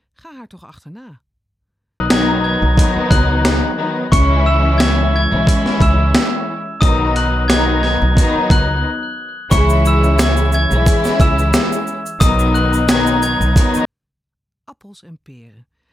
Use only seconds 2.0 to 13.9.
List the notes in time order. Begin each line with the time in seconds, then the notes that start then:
Already playing: B1
2.09 D#3 F#3 B3 D#4 G#6 G#7, snare, closed hi-hat
2.44 G#6 G#7
2.62 B1
2.76 D#3 F#3 B3 D#4, kick, closed hi-hat
2.96 muted upright bass stroke
3.10 C#2 F#6 F#7, kick, closed hi-hat
3.45 snare, closed hi-hat
3.77 D#3 F#3 B3 D#4
4.10 C#2 E3 G#3 C#4 E4 C#6 C#7, kick, closed hi-hat
4.46 E6 E7
4.78 G#6 G#7, snare, closed hi-hat
5.16 G#6 G#7
5.31 B1 E3 G#3 C#4 E4
5.47 kick, closed hi-hat
5.66 muted upright bass stroke, snare
5.80 C#2 E6 E7, kick, closed hi-hat
6.15 snare, closed hi-hat
6.81 B1 D#3 F#3 B3 D#4 D#6 D#7, kick, closed hi-hat
7.16 F#6 F#7, closed hi-hat
7.48 D#3 F#3 B3 D#4 G#6 G#7, snare, closed hi-hat
7.83 G#6 G#7, snare
8.02 B1
8.15 D#3 F#3 B3 D#4, kick, closed hi-hat
8.35 muted upright bass stroke
8.50 C#2 F#6 F#7, kick, closed hi-hat
9.50 C#2 E3 G#3 C#4 E4 C#6 C#7, kick, closed hi-hat, shaker
9.70 shaker
9.85 E6 E7, shaker
10.04 shaker
10.19 G#6 G#7, snare, closed hi-hat, shaker
10.37 shaker
10.52 G#6 G#7, shaker
10.70 B1 E3 G#3 C#4 E4, shaker
10.86 kick, closed hi-hat, shaker
11.04 muted upright bass stroke, snare, shaker
11.20 C#2 E6 E7, kick, closed hi-hat, shaker
11.39 shaker
11.53 snare, closed hi-hat, shaker
11.72 shaker
11.87 shaker
12.06 shaker
12.20 B1 D#3 F#3 B3 D#4 D#6 D#7, kick, closed hi-hat, shaker
12.39 shaker
12.54 F#6 F#7, shaker
12.73 shaker
12.87 D#3 F#3 B3 D#4 G#6 G#7, snare, closed hi-hat, shaker
13.07 shaker
13.22 G#6 G#7, shaker
13.41 B1, shaker
13.55 D#3 F#3 B3 D#4, kick, closed hi-hat, shaker
13.74 muted upright bass stroke, shaker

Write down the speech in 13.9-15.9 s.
Appels en peren.